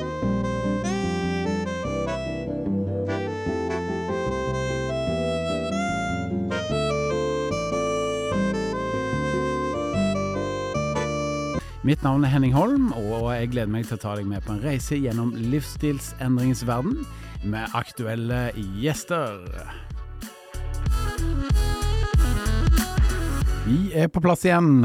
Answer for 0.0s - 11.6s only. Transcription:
Already playing: D#2 D#3
0.03 C5
0.21 A#1 A#2 G3 C4 D4
0.43 C5
0.63 G3 C4 D4
0.82 G3 C4 D4 G4
1.03 F2 F3
1.23 F2
1.45 G3 C4 D4 A4
1.66 C5
1.84 C2 C3 E3 A#3 D4 D5
2.07 B4 C#5 E5
2.26 E3 A#3 D4
2.46 E3 A#3 D4
2.66 G2
2.86 G2 E3 A#3 D4
3.07 E3 A#3 D4 E4 G4
3.28 A4
3.46 F2 F3 A3 E4 G4
3.69 E4 F#4 A4
3.88 A3 E4 G4
4.08 A3 E4 G4 C5
4.26 C2 C3
4.30 C5
4.47 C2
4.53 C5
4.68 A3 E4 G4
4.91 E5
5.07 E2 E3 A#3 D4 G4
5.49 A#3 D4 G4
5.69 G3 C#4 F4 F5
5.88 A1 A2
6.09 F2
6.30 G3 C#4 F4
6.51 A#4 C5 D#5
6.70 D2 D3 C4 F4 A4 E5
6.91 D5
7.11 C4 F4 A4 C5
7.51 A1 A2 D5
7.71 C4 F4 A4 D5
8.31 A1 A2 G3 C4 D#4 C5
8.53 A4
8.73 C5
8.93 C4 F#4 A#4
9.13 D2 D3
9.33 C4 F#4 A#4
9.73 D4 F4 A#4 D5
9.94 G1 G3 E5
10.15 D5
10.35 D4 F4 A#4 C5
10.74 D2 D3 D5
10.95 D4 F4 A4 A#4 B4 D5
11.54 D#2 G3 C5

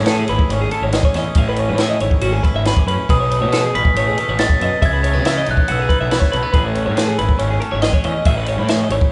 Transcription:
Already playing: A2 C#4
0.06 G#4 A4, snare, ride
0.19 G#4
0.28 G#1 E4 B4, ride
0.39 kick
0.49 G#1 C#4 C#5, ride
0.61 G#4
0.71 E4 A4, ride
0.82 G#1 C#5
0.92 G#4 D#5, snare, ride
1.03 C#5, kick
1.14 E2 C#4 D#5, snare, ride
1.35 A1 A2 G#4 E5, kick, ride
1.49 B4
1.56 C#4 C#5, ride
1.69 A2 B4
1.78 G#4 E5, snare, ride
1.90 D#5
2.00 G#1 E4 C#5, ride
2.11 kick
2.21 G#1 C#4 F#4, ride
2.33 G#4
2.44 E4 B4, kick, ride
2.54 G#1 E5
2.65 G#4 B4, snare, ride
2.77 C#5, kick
2.87 F#2 C#4 B4, ride
3.09 B1 B2 G#4 B4 D#6, kick, ride
3.20 C#5
3.30 A3 B4, ride
3.41 B2 C#5
3.52 G#4 A4, snare, ride
3.64 G#4
3.73 A1 C#4 B4 B6, ride
3.85 kick
3.95 A1 A3 C#5, ride
4.08 G#4
4.16 C#4 A4, ride
4.29 A1 C#5
4.39 A2 D#5 A6, snare, ride
4.49 C#5, kick
4.59 F#2 B2 D#5, ride
4.81 C#2 C#3 E4 E5, kick, ride
4.86 G#6
4.93 B4
5.01 A3 C#5, ride
5.13 C#3 B3 B4
5.24 E4 E5, snare, ride
5.38 D#5
5.46 B1 D#4 C#5, ride
5.51 F#6
5.57 kick
5.68 B1 B3 F#4, ride
5.72 E6
5.79 G#4
5.89 D#4 B4, kick, ride
6.01 B1 E5
6.10 E4 B4, snare, ride
6.20 C#5, kick, snare
6.32 B1 A3 B4, ride
6.43 B3
6.53 A1 A2 G#4 B4, kick, ride
6.65 C#5
6.75 C#4 B4, ride
6.86 A2 C#5
6.96 G#4 A4, snare, ride
7.08 G#4
7.18 G#1 E4 B4, ride
7.29 kick
7.39 G#1 C#4 C#5, ride
7.51 G#4
7.60 C#4 A4, ride
7.71 G#1 E4 C#5
7.82 G#4 D#5, snare, ride
7.93 C#5, kick
8.04 E2 C#4 D#5, ride
8.25 A1 A2 G#4 E5, kick, ride
8.37 B4
8.46 C#4 C#5, ride
8.57 A2 B4
8.68 G#4 E5, snare, ride
8.82 D#5
8.90 G#1 E4 C#5, ride
9.01 kick

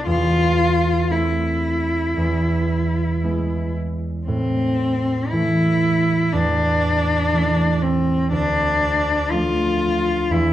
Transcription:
Already playing: C2 A3 C4 E4
0.06 E2 F4
1.10 A3 C4 E4
2.17 E2
3.24 G#3 B3 E4
4.27 A2 C4
5.30 E3 A3 E4
6.33 E2 D4
7.33 E3 A3 E4
7.82 C4
8.32 D2 D4
9.31 F3 A3 D4 F4
10.30 E2 E4

